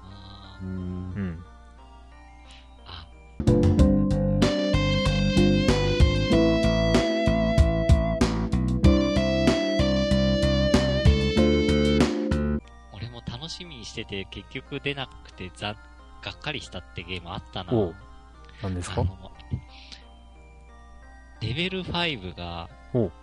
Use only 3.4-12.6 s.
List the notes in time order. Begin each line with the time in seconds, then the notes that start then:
3.47 F#1 A3 D4 F4 B4, closed hi-hat, mid tom
3.63 closed hi-hat, floor tom
3.77 G1 G3 C4 D4 C5, kick, closed hi-hat
4.10 G1, closed hi-hat
4.42 D5, snare, closed hi-hat
4.73 G1 C5, closed hi-hat
5.06 G1 C5, closed hi-hat
5.36 G1 G3 C4 D4 F4, closed hi-hat
5.68 G1 B4, snare, closed hi-hat
6.00 G#1 C5, kick, closed hi-hat
6.16 closed hi-hat
6.30 A1 A3 C4 E4 B4 E5, closed hi-hat
6.63 A1, closed hi-hat
6.94 snare, closed hi-hat
7.26 A1, closed hi-hat
7.58 A1, kick, closed hi-hat
7.89 A1, kick, closed hi-hat
8.21 A1, snare, closed hi-hat
8.52 B1, closed hi-hat
8.68 closed hi-hat
8.83 C2 G3 D4 E4 C5 D5, kick, closed hi-hat
9.16 C2 E5, closed hi-hat
9.47 snare, closed hi-hat
9.79 C2 D5, closed hi-hat
10.11 C2, closed hi-hat
10.42 C2, closed hi-hat
10.74 C2, snare, closed hi-hat
11.05 C#2 A4, kick, closed hi-hat
11.21 closed hi-hat
11.36 D2 A3 D4 F4 C5, closed hi-hat
11.68 D2, closed hi-hat
11.85 closed hi-hat
12.00 snare, closed hi-hat
12.31 D2, closed hi-hat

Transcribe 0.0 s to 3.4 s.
うん。うん。あ、